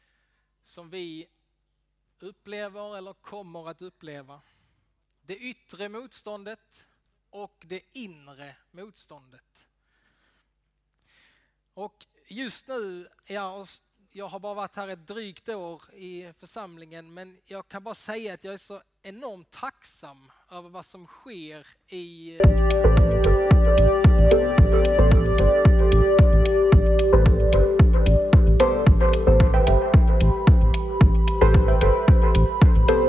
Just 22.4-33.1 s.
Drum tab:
HH |-x-x-x-x|-x-x-x-x|-x-x-x-x|-x-x-x-x|
BD |o-o-o-o-|o-o-o-o-|o-o-o-o-|o-o-o-o-|

HH |-x-x-x-x|
BD |o-o-o-o-|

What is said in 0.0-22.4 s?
som vi upplever eller kommer att uppleva. Det yttre motståndet och det inre motståndet. Och just nu, ja, jag har bara varit här ett drygt år i församlingen men jag kan bara säga att jag är så enormt tacksam över vad som sker i